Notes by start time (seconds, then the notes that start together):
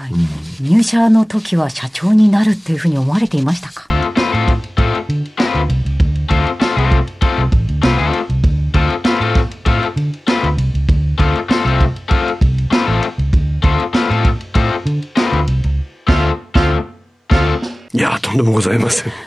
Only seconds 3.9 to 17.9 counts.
Already playing: A3 C4 F4 A4
4.02 ride
4.16 A3 C4 F4 B4, muted fingered electric bass stroke, snare, ride
4.32 A2 A3 C4 F4 A4, ride
4.48 kick, ride
4.64 ride
4.77 A2 A3 C4 F4 A4, kick, ride
4.95 ride
5.09 D3, ride
5.25 ride
5.38 A3 C4 F4 B4, snare, ride
5.55 D2, ride
5.69 C2, ride
5.85 C#2, ride
6.00 D2, kick, ride
6.15 ride
6.29 D2 A3 C4 F4 A4, kick, ride
6.46 ride
6.60 A3 C4 F4 A4, muted fingered electric bass stroke, snare, ride
6.77 C2 A3 C4 F4 A4, ride
6.91 kick, ride
7.07 ride
7.21 A3 C4 F4 A4, kick, ride
7.38 C2
7.52 A1, kick, ride
7.69 D2, ride
7.82 C2 A3 C4 F4 B4, snare, ride
7.98 D2 A3 C4 F4 A4, ride
8.13 ride
8.29 C2, ride
8.44 D2, kick, ride
8.74 D2 A3 C4 F4 A4, kick, ride
8.90 ride
9.04 A3 C4 F4 B4, muted fingered electric bass stroke, snare, ride
9.20 A2 A3 C4 F4 A4, ride
9.35 kick, snare, ride
9.51 ride
9.66 A2 A3 C4 F4 A4, kick, ride
9.83 ride
9.96 D3, ride
10.13 ride
10.27 A3 C4 F4 B4, snare, ride
10.43 D2, ride
10.57 C2, ride
10.74 C#2, ride
10.89 D2, kick, ride
11.18 D2 A3 C4 F4 A4, kick, ride
11.35 ride
11.49 A3 C4 F4 A4, muted fingered electric bass stroke, snare, ride
11.64 C2 A3 C4 F4 A4, ride
11.80 kick, ride
11.96 ride
12.08 A3 C4 F4 A4, kick, ride
12.28 ride
12.41 C2, kick, ride
12.58 ride
12.71 A3 C4 F4 B4, muted fingered electric bass stroke, snare, ride
12.87 A1 A3 C4 F4 A4
13.03 ride
13.18 C#2, ride
13.33 D2, kick, ride
13.63 D2 A3 C4 F4 A4, kick, ride
13.80 ride
13.93 A3 C4 F4 B4, muted fingered electric bass stroke, snare, ride
14.10 A2 A3 C4 F4 A4, ride
14.25 kick, ride
14.41 ride
14.55 A2 A3 C4 F4 A4, kick, ride
14.86 D3, ride
15.02 ride
15.16 A3 C4 F4 B4, snare, ride
15.32 D2, ride
15.47 C2, ride
15.64 C#2, ride
16.07 D2 A3 C4 F4 A4, kick, snare, crash
16.55 D2 A3 C4 F4 A4, kick, snare
17.30 D2 A3 C4 F4 A4, kick, snare, crash
17.62 snare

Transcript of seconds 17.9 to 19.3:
いやとんでもございません、